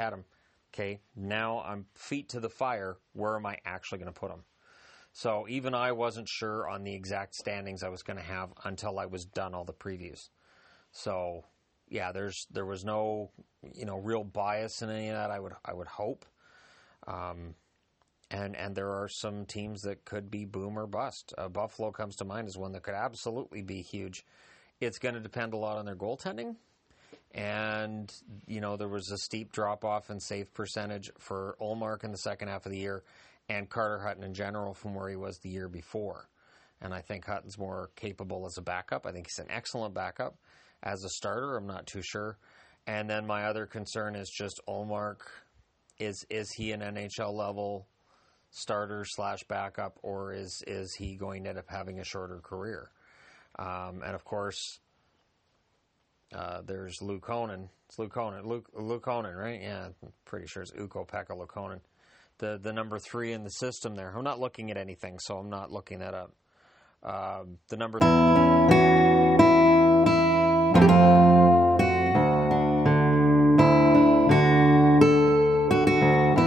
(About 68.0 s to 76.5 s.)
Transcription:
68.00 70.71 E2 medium
68.00 68.35 B3 soft
68.00 68.69 E4 medium
68.36 70.72 C#4 soft
68.68 70.71 E3 medium
68.68 69.38 F#4 loud
69.39 70.05 E4 medium
70.06 70.75 E4 medium
70.74 72.11 F2 medium
70.74 71.45 F3 soft
70.74 72.12 A3 soft
70.74 72.12 C4 soft
70.74 70.81 F4 medium
70.82 70.88 G4 medium
70.89 71.79 F4 medium
71.79 73.59 F#4 medium
72.15 73.57 D2 medium
72.51 73.55 D4 soft
72.86 74.28 D3 medium
73.58 76.00 D2 medium
73.58 74.30 E4 medium
73.95 76.32 D4 soft
74.29 76.36 D3 medium
74.29 75.00 F#4 medium
75.01 75.70 A4 medium
75.71 75.86 F#4 medium
75.87 76.37 F#4 medium
76.01 76.36 D2 medium
76.36 76.46 E2 medium
76.36 76.46 E4 medium

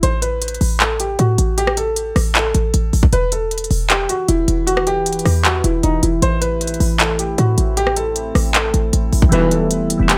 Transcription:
0.03 0.59 A1 loud
0.03 0.19 C5 medium
0.03 closed hi-hat medium
0.22 0.77 B4 medium
0.22 closed hi-hat medium
0.42 closed hi-hat medium
0.48 closed hi-hat medium
0.54 closed hi-hat soft
0.61 1.17 A1 loud
0.61 open hi-hat medium
0.80 0.96 A4 medium
0.80 clap loud
0.80 closed hi-hat medium
1.00 1.16 G4 medium
1.00 closed hi-hat medium
1.19 1.38 A2 loud
1.19 1.56 F#4 medium
1.19 closed hi-hat medium
1.38 2.13 A1 loud
1.38 closed hi-hat medium
1.58 1.74 G4 loud
1.58 closed hi-hat medium
1.67 cross-stick loud
1.77 2.32 A4 medium
1.77 closed hi-hat medium
1.96 closed hi-hat medium
2.16 2.53 A1 loud
2.16 cross-stick medium
2.16 open hi-hat medium
2.35 3.09 A4 medium
2.35 clap loud
2.35 closed hi-hat medium
2.54 2.73 A1 loud
2.54 closed hi-hat medium
2.74 2.92 A1 loud
2.74 closed hi-hat medium
2.93 3.12 A1 loud
2.93 open hi-hat medium
3.03 kick loud
3.13 3.68 E1 loud
3.13 6.19 E3 medium
3.13 9.28 E4 medium
3.13 6.19 G4 medium
3.13 6.19 B4 medium
3.13 3.29 B4 loud
3.13 closed hi-hat medium
3.32 3.87 A4 medium
3.32 closed hi-hat medium
3.51 closed hi-hat medium
3.58 closed hi-hat medium
3.64 closed hi-hat soft
3.71 4.08 E1 loud
3.71 open hi-hat medium
3.90 4.06 G4 medium
3.90 clap loud
3.90 closed hi-hat medium
4.09 4.26 F#4 medium
4.09 closed hi-hat medium
4.28 4.47 E1 loud
4.28 4.65 E4 medium
4.28 closed hi-hat medium
4.48 5.22 E1 loud
4.48 closed hi-hat medium
4.67 4.83 F#4 loud
4.67 closed hi-hat medium
4.77 cross-stick loud
4.87 5.41 G4 medium
4.87 closed hi-hat medium
5.06 closed hi-hat medium
5.13 closed hi-hat medium
5.19 closed hi-hat soft
5.25 5.63 E2 loud
5.25 cross-stick medium
5.25 open hi-hat medium
5.45 5.61 F#4 medium
5.45 clap loud
5.45 closed hi-hat medium
5.64 5.83 E1 loud
5.64 5.80 E4 medium
5.64 closed hi-hat medium
5.83 6.02 E1 loud
5.83 6.00 D#4 medium
5.83 closed hi-hat medium
6.03 6.21 E1 loud
6.03 6.19 E4 medium
6.03 closed hi-hat medium
6.22 6.78 A1 loud
6.22 9.29 A3 medium
6.22 9.29 C4 medium
6.22 6.38 C5 loud
6.22 closed hi-hat medium
6.41 6.96 B4 medium
6.41 closed hi-hat medium
6.61 closed hi-hat medium
6.67 closed hi-hat medium
6.74 closed hi-hat soft
6.80 7.36 A1 loud
6.80 open hi-hat medium
6.99 7.16 A4 medium
6.99 clap loud
6.99 closed hi-hat medium
7.19 7.35 G4 medium
7.19 closed hi-hat medium
7.38 7.57 A2 loud
7.38 7.75 F#4 medium
7.38 closed hi-hat medium
7.58 8.32 A1 loud
7.58 closed hi-hat medium
7.77 7.93 G4 loud
7.77 closed hi-hat medium
7.87 cross-stick medium
7.96 8.51 A4 medium
7.96 closed hi-hat medium
8.16 closed hi-hat medium
8.35 8.72 A1 loud
8.35 cross-stick medium
8.35 open hi-hat medium
8.55 9.28 A4 medium
8.55 clap loud
8.55 closed hi-hat medium
8.74 8.92 A1 loud
8.74 closed hi-hat medium
8.93 9.12 A1 loud
8.93 closed hi-hat medium
9.13 9.31 A1 loud
9.13 open hi-hat medium
9.22 kick loud
9.29 9.97 E1 loud
9.29 9.69 B1 loud
9.29 9.69 G2 loud
9.29 9.80 E3 loud
9.29 9.69 E3 loud
9.29 10.17 E3 medium
9.29 9.81 G3 medium
9.29 9.82 B3 medium
9.29 10.17 E4 medium
9.29 10.17 G4 medium
9.29 10.17 B4 medium
9.29 9.48 B4 loud
9.29 closed hi-hat medium
9.34 9.83 E4 loud
9.51 10.06 A4 medium
9.51 closed hi-hat medium
9.71 closed hi-hat medium
9.90 closed hi-hat medium
9.98 10.17 E1 loud
9.98 10.17 E3 medium
9.98 10.17 G3 medium
9.98 10.17 B3 medium
10.03 10.17 E4 medium
10.09 10.17 G4 medium
10.09 clap loud
10.09 closed hi-hat medium

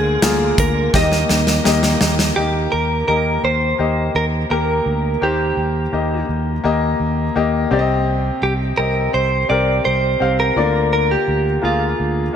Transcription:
0.00 0.16 D2 medium
0.00 0.18 D3 medium
0.00 0.92 D3 medium
0.00 0.22 A#3 medium
0.00 0.92 A#3 soft
0.00 0.23 F4 medium
0.00 0.92 F4 medium
0.00 0.59 G#4 medium
0.00 0.96 D5 medium
0.22 0.52 D2 medium
0.22 0.81 A#3 medium
0.22 0.81 F4 medium
0.22 0.81 G#4 medium
0.22 snare loud
0.22 closed hi-hat medium
0.58 0.87 D2 medium
0.58 0.96 A#4 medium
0.58 kick medium
0.58 closed hi-hat medium
0.93 1.23 D#2 medium
0.93 1.97 D#3 medium
0.93 2.35 D#3 medium
0.93 1.52 A#3 medium
0.93 2.35 A#3 soft
0.93 1.52 G4 medium
0.93 2.35 G4 medium
0.93 1.53 D#5 medium
0.93 1.98 D#5 medium
0.93 kick medium
0.93 snare medium
1.12 snare soft
1.29 1.59 D#2 loud
1.29 snare medium
1.47 snare medium
1.64 1.95 D#2 medium
1.64 2.23 A#3 medium
1.64 2.24 G4 medium
1.64 2.24 D#5 medium
1.64 snare medium
1.83 snare medium
2.01 2.30 D#2 loud
2.01 snare medium
2.19 snare medium
2.36 2.66 D#2 medium
2.36 3.40 D#3 soft
2.36 2.95 A#3 medium
2.36 2.73 G4 medium
2.36 2.95 G4 medium
2.36 2.95 D#5 medium
2.72 3.02 D#2 medium
2.72 3.05 A#4 medium
3.07 3.37 D#2 medium
3.07 3.66 A#3 medium
3.07 3.66 G4 soft
3.07 3.44 A#4 medium
3.07 3.67 D#5 medium
3.44 3.73 D#2 medium
3.44 4.11 C5 medium
3.78 4.08 D#2 medium
3.78 4.37 A#3 medium
3.78 4.37 G4 medium
3.78 4.38 D#5 medium
4.15 4.44 D#2 medium
4.15 4.25 A#4 medium
4.50 4.80 D#2 medium
4.50 5.08 A#3 medium
4.50 5.09 G4 medium
4.50 5.24 A#4 medium
4.50 5.09 A#4 medium
4.86 5.15 D2 medium
5.21 5.51 D#2 medium
5.21 6.25 D#3 soft
5.21 5.80 A#3 medium
5.21 5.80 G4 medium
5.21 6.25 G4 medium
5.21 5.80 C5 medium
5.57 5.86 D#2 medium
5.93 6.22 D#2 medium
5.93 6.51 A#3 soft
5.93 6.51 G4 soft
5.93 6.52 D#5 medium
6.29 6.58 D#2 medium
6.64 6.93 D#2 medium
6.64 7.22 A#3 medium
6.64 7.23 G4 medium
6.64 7.23 D#5 medium
7.00 7.29 D#2 medium
7.36 7.65 D#2 medium
7.36 7.71 A#3 medium
7.36 7.70 G4 medium
7.36 7.72 D#5 medium
7.71 8.30 C2 loud
7.71 8.74 C3 medium
7.71 8.59 C4 medium
7.71 8.59 G4 medium
7.71 7.78 D5 medium
7.79 8.63 D#5 medium
8.42 8.71 C2 medium
8.42 8.53 G4 medium
8.77 9.07 C2 medium
8.77 9.36 C4 medium
8.77 9.37 G4 medium
8.77 9.14 A#4 medium
8.77 9.37 D#5 medium
9.14 9.43 C2 medium
9.14 9.49 C5 medium
9.49 9.79 C2 medium
9.49 10.08 C4 medium
9.49 10.08 G4 medium
9.49 10.09 A#4 medium
9.49 9.85 D5 medium
9.85 10.15 C2 medium
9.85 10.39 C5 loud
10.20 10.50 C2 medium
10.20 10.56 C4 medium
10.20 10.57 G4 medium
10.20 10.57 F5 medium
10.40 10.92 A#4 medium
10.56 11.15 D2 medium
10.56 11.60 D3 medium
10.56 11.44 A#3 medium
10.56 11.44 F4 medium
10.56 11.45 D5 medium
10.93 11.11 A#4 medium
11.11 11.64 G4 medium
11.28 11.57 D2 medium
11.62 11.93 D2 medium
11.62 12.21 A#3 medium
11.62 12.21 F4 soft
11.62 12.36 F4 medium
11.62 12.22 G#4 medium
12.00 12.29 D2 medium

